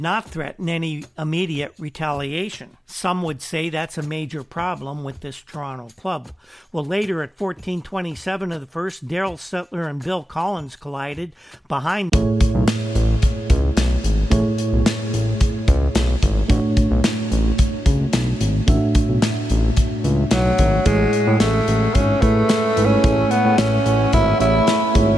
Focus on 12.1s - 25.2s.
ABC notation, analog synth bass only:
X:1
M:4/4
L:1/16
Q:1/4=110
K:A
V:1 name="Analog synth bass" clef=bass
A,,, z2 B,,, z2 A,,,2 z2 C,,2 B,,,2 G,,,2 | A,,, z2 B,,, z2 A,,,2 z2 C,,2 B,,,2 G,,,2 | A,,, z2 B,,, z2 A,,,2 z2 C,,2 B,,,2 G,,,2 | A,,, z2 B,,, z2 A,,,2 z2 C,,2 B,,,2 G,,,2 |
A,,,2 z A,, A,,,2 A,,,2 G,,,2 A,,,2 z2 G,,,2 | A,,,2 z A,, A,,,2 A,,,2 G,,,2 A,,,2 z2 G,,,2 |]